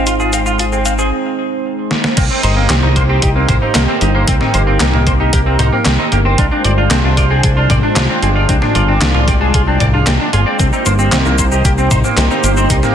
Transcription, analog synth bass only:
Already playing: G#1
2.17 C2
2.44 G1
2.70 C2
2.83 C2
2.96 C2
3.23 C2
3.49 C2
3.75 C2
4.02 G1
4.28 C2
4.54 G1
4.81 C2
4.94 C2
5.07 C2
5.33 C2
5.59 C2
5.86 C2
6.12 G1
6.38 C2
6.65 G1
6.91 C2
7.04 C2
7.17 C2
7.44 C2
7.70 C2
7.96 C2
8.23 G1
8.49 C2
8.75 G1
9.02 C2
9.15 C2
9.28 C2
9.54 C2
9.81 C2
10.07 C2
10.33 G1
10.60 C2
10.86 G1
11.12 C2
11.25 C2
11.38 C2
11.65 C2
11.91 C2
12.17 C2
12.44 G1
12.70 C2

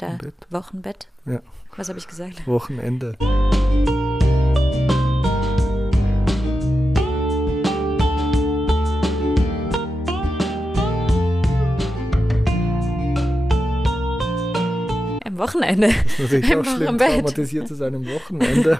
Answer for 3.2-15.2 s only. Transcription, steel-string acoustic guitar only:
Already playing: G3
3.20 A#3 D4 A#4
3.69 G3 A#3 D4 A#4
4.20 C3 G3 A#3 D#4 A#4
4.72 C3 G3 A#3 D#4 A#4
5.23 C3 G3 A#3 D#4 A#4
5.91 G3 A#3 D#4 A#4
6.42 A#3 D#4 A#4
6.95 D3 A3 D4 F#4 A4
7.47 D3 A3 D4 A4
7.98 D3 A3 D4 F#4 A4
8.67 A3 D4 F#4 A4
9.19 D4 F#4 A4
9.36 D#3 G3 A#3 D#4 G4
10.22 D#3 G3 A#3 D#4 G4
10.74 D#3 G3 A#3 D#4 G4
11.09 F3 C4 F4 A4
11.44 F3 C4 F4 A4
11.95 C4 F4 A4
12.47 A#2 D3 F3 A#3 D4 A#4
12.99 F3 A#3 D4 A#4
13.49 F3 A#3 D4
14.19 F3 A#3 D4 A#4
14.53 F3 A#3 D4 A#4
15.05 F3 A#3 D4 A#4

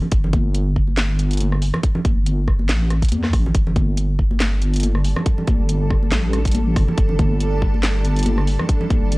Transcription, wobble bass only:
0.12 G1
2.16 G1
2.69 A1
3.12 E2
3.33 A1
3.55 G1
5.59 G1
6.12 A1
6.76 G1
6.98 G1
9.02 G1

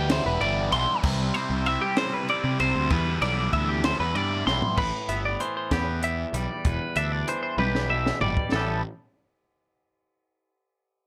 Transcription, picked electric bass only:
Already playing: D2
0.26 E1
0.41 G1
0.72 B1
1.03 C2
1.50 C2
2.44 C3
2.60 C2
2.76 D2
2.91 E2
3.22 B1
3.53 D2
4.00 E2
4.15 G2
4.47 B1
4.77 A1
5.09 G1
5.71 E2
6.33 B1
6.65 E1
6.96 D2
7.58 B1
8.21 G1
8.53 A1

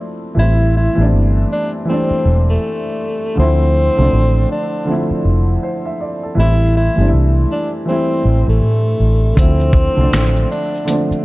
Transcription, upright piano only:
Already playing: F3 A3 C4 D4 E4
0.35 E3 G3 A3
0.39 C4 E4
0.95 E3 G3 A3
1.00 B3 D4
1.06 C4
1.85 E3 G3 A3
1.90 C4 D4
3.35 D3 F3 A3
3.40 C4 E4
3.96 D3 F3 A3
4.01 C4 D4
4.85 D3 F3 A3
4.90 C4 E4
5.63 C5
5.86 E5
6.00 D5
6.23 A4
6.35 E3 G3 A3
6.39 C4 E4
6.96 E3 G3 A3
7.00 C4 D4
7.08 E4
7.85 E3 G3 A3
7.90 C4 E4
9.35 D3 F3 A3
9.40 C4 E4
9.95 D3 F3 A3
10.00 C4 D4
10.85 D3 F3 A3
10.90 C4 D4

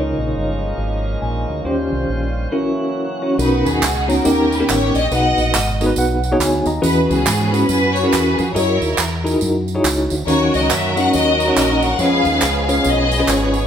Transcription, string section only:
3.40 D#4 F#4 B4
3.66 C#4 D#4 G#4
4.09 A#4
4.26 C#4 G4 A#4
4.52 B4
4.69 C#5
4.96 D#5
5.13 D#5 F#5
6.84 F#4 G#4 B4
7.10 B3 C#4 G#4
7.51 B4
7.68 F#4 G#4 B4
7.94 C#5
8.09 B4
8.36 G#4
8.53 E4 A#4 C#5
10.27 F#4 A#4 C#5
10.54 D#5
10.71 E5
10.97 F#5
11.14 F#4 A#4 D#5
11.57 D#5
11.83 F#5
12.00 G#4 B4 F5
12.67 F5
12.84 G#4 B4 D#5
13.28 G#4 C#5

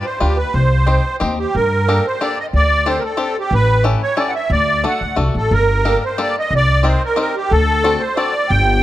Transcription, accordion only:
0.05 C5
0.20 G4
0.37 B4
0.53 C5
1.39 G4
1.55 A#4
2.06 C5
2.22 D5
2.40 D#5
2.55 D5
2.88 C5
3.00 A#4
3.04 A4
3.21 A4
3.40 G4
3.54 B4
4.03 C#5
4.19 D5
4.29 F#5
4.35 E5
4.52 D5
4.85 F#5
5.37 A4
5.53 A#4
6.05 C5
6.22 D5
6.39 D#5
6.56 D5
6.87 C5
7.05 A#4
7.20 A#4
7.37 G4
7.51 A4
8.00 C5
8.16 D5
8.49 G5

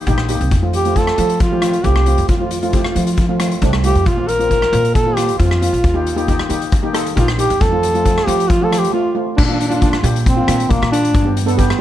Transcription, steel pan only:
0.07 A#3 D#4 G4
0.29 A#3 D#4 G4
0.63 A3 C4 F4
0.86 A3 C4 F4
0.96 A3 C4 F4
1.18 A3 C4 F4
1.51 A3 C4 G4
1.62 A3 C4 F4
1.83 A3 C4 F4
2.07 A3 C4 F4
2.40 A3 C4 F4
2.63 A3 C4 F4
2.73 A3 C4 G4
2.95 A3 C4 F4
3.29 A3 C4 F4
3.39 A3 C4 F4
3.62 A3 C4 D4
3.84 A3 C4 F4
4.17 A#3 C4 F4
4.39 A#3 C4 F4
4.49 A#3 C4 F4
4.72 A#3 C4 F4
5.06 A#3 C4 F4
5.17 A#3 C4 F4
5.40 A#3 C4 F4
5.62 A#3 C4 F4
5.94 A#3 D#4 G4
6.16 A#3 D#4 G4
6.27 A#3 D#4 G4
6.49 A#3 D#4 G4
6.83 A#3 D#4 G4
6.93 A#3 D#4 A4
7.16 A#3 D#4 G4
7.38 A#3 D#4 G4
7.72 A3 C4 F4
7.94 A3 C4 F4
8.05 A3 C4 F4
8.27 A3 C4 F4
8.61 A3 C4 F4
8.71 A3 C4 F4
8.93 A3 C4 F4
9.15 A3 C4 F4
9.48 A#3 D4 F4
9.70 A#3 D4 F4
9.81 A#3 D4 F4
10.03 A#3 D4 G4
10.37 A#3 D4 F4
10.47 A#3 D4 F4
10.69 A#3 D4 F4
10.91 A#3 D4 F4
11.25 B3 D4 G4
11.46 B3 D4 A4
11.57 B3 D4 G4

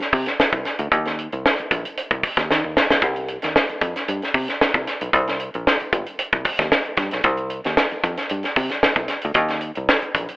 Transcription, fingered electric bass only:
0.13 C3
0.39 muted fingered electric bass stroke
0.53 C2
0.79 D2
0.92 D#2
1.33 C2
1.60 muted fingered electric bass stroke
1.72 A#1
2.11 C2
2.37 D#2
2.51 D#3
2.64 D#2
2.91 B1
3.02 C2
3.44 D#2
3.70 muted fingered electric bass stroke
3.81 F2
4.08 G2
4.34 C3
4.62 muted fingered electric bass stroke
4.75 C2
5.01 B1
5.14 C2
5.55 A#1
5.81 muted fingered electric bass stroke
5.93 G1
6.33 C2
6.59 D#2
6.97 G2
7.13 B1
7.24 C2
7.66 D#2
7.92 muted fingered electric bass stroke
8.04 F2
8.31 G2
8.57 C3
8.85 muted fingered electric bass stroke
8.96 C2
9.25 D2
9.35 D#2
9.77 C2
10.02 muted fingered electric bass stroke
10.15 A#1

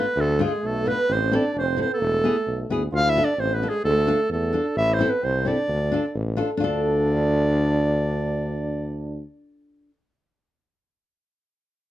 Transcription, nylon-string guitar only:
0.39 A3 D4 F4
0.86 A3 D4 F4
1.32 C4 E4 A4
1.76 C4 E4 A4
2.24 B3 E4 G#4
2.70 B3 E4 G#4
3.16 D4 F4 A4
3.62 D4 F4 A4
4.07 D4 F4 A4
4.53 D4 F4 A4
4.99 C4 E4 A4
5.45 C4 E4 A4
5.92 D4 F4 A4
6.37 D4 F4 A4
6.57 D4 F4
6.64 A4

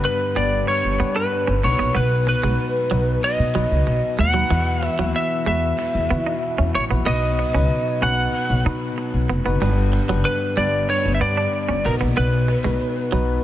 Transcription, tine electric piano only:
Already playing: G2 B3 D4 G4 B4
0.35 B3 D4 G4 B4
0.99 B3 D4 G4 B4
1.63 B2 B3 D4 F#4 B4
1.70 D#4
2.43 B3 D#4 F#4 B4
2.91 B3 D#4 F#4 B4
3.54 B3 D#4 F#4 B4
4.35 B3 D#4 F#4 B4
4.51 E3 B3 E4 F#4 B4
4.98 B3 E4 F#4 B4
5.46 B3 E4 F#4 B4
6.10 B3 E4 F#4 B4
6.90 B3 E4 F#4 B4
7.06 B2 B3 D#4 F#4 B4
7.54 B3 D#4 F#4 B4
8.01 B3 D#4 F#4 B4
8.65 B3 D#4 F#4 B4
9.45 B3 D#4 F#4 B4
9.61 G2 B3 D4 G4 B4
10.08 B3 D4 G4 B4
10.57 B3 D4 G4 B4
11.21 B3 D4 G4 B4
11.85 B2 B3 D#4 F#4 D#5
12.65 B3 D#4 F#4 B4
13.12 B3 D#4 F#4 B4

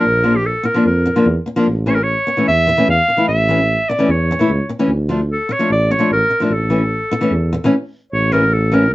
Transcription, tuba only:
0.05 A#1
0.85 F2
1.26 E2
1.66 A1
2.48 E2
2.88 E2
3.28 A1
4.08 E2
4.49 C#2
4.88 D2
5.70 A1
6.11 A1
6.50 A1
7.31 E2
8.13 A1

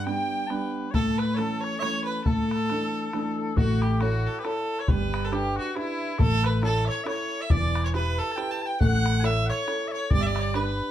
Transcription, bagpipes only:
0.07 G5
0.47 B4 A5
0.91 A4 C#5
1.20 B4
1.34 A4 C#5
1.64 C#5
1.79 C#5 E5
2.07 B4
2.26 A4
3.57 F#4
3.82 G4
4.00 F#4
4.39 G4
4.44 A4
4.79 C#5
4.88 B4
5.32 G4
5.56 F#4
5.75 E4
6.19 A4
6.43 B4
6.63 A4
6.85 C#5 E5
7.04 C#5 E5
7.41 E5
7.50 D5
7.84 C#5
7.94 B4
8.18 A4
8.32 G5 A5
8.62 G5 A5
8.80 F#5
9.20 G#5
9.24 E5
9.46 F#5
9.50 C#5
9.88 C#5 E5
10.11 D5
10.21 D5 E5
10.35 E5
10.39 D5
10.55 B4

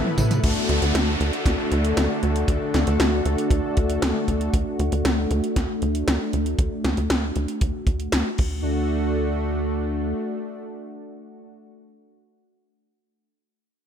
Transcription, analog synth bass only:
0.18 A2
0.44 D2
0.69 D2
0.82 D2
0.95 D2
1.20 D2
1.46 D2
1.72 D2
1.97 D2
2.23 D2
2.48 D2
2.74 D2
2.87 D2
3.00 D2
3.25 D2
3.51 D2
3.77 D2
4.02 D2
4.28 D2
4.54 D2
4.79 D2
4.92 D2
5.05 D2
5.31 D2
5.56 D2
5.82 D2
6.08 D2
6.33 D2
6.59 D2
6.85 D2
6.98 D2
7.10 D2
7.36 D2
7.61 D2
7.87 D2
8.13 D2
8.39 D2

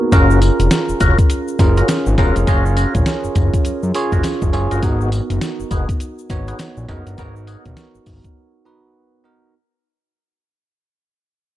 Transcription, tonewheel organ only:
0.12 C#4 F4 F#4 A#4
1.00 C#4 F4 F#4 A#4
1.77 C#4 F4 F#4 A#4
2.18 C#4 F4 F#4 A#4
2.47 C#4 F4 F#4 A#4
2.76 C#4 F4 F#4 A#4
4.12 C#4 F4 F#4 A#4
4.71 C#4 F4 F#4 A#4
4.82 B3 D#4 F#4 G#4
5.71 B3 D#4 F#4 G#4
6.48 B3 D#4 F#4 G#4
6.88 B3 D#4 F#4 G#4
7.18 B3 D#4 F#4 G#4
7.47 B3 D#4 F#4 G#4

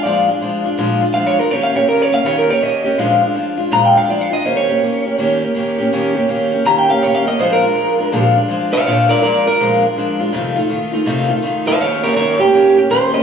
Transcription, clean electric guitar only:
0.03 D5
1.14 F5
1.26 C#5
1.39 A#4
1.51 C#5
1.63 F5
1.76 C#5
1.89 A#4
2.02 C#5
2.14 F5
2.26 C#5
2.39 A#4
2.50 C#5
2.63 D#5
3.73 A#5
3.85 G5
3.97 F5
4.10 D5
4.21 F5
4.33 D#5
4.46 C5
4.57 C#5
6.66 A#5
6.79 G5
6.90 F5
7.03 C#5
7.15 F5
7.28 D#5
7.40 C5
7.53 A#4
8.73 C#5 F5
8.86 C#5 F5
9.09 A#4 D5
9.23 A#4 D5
9.47 A#4
11.67 C5 F5
11.81 C#5 F5
12.04 A#4 C#5
12.17 A#4 C#5
12.40 G4
12.91 C5
13.14 D#5

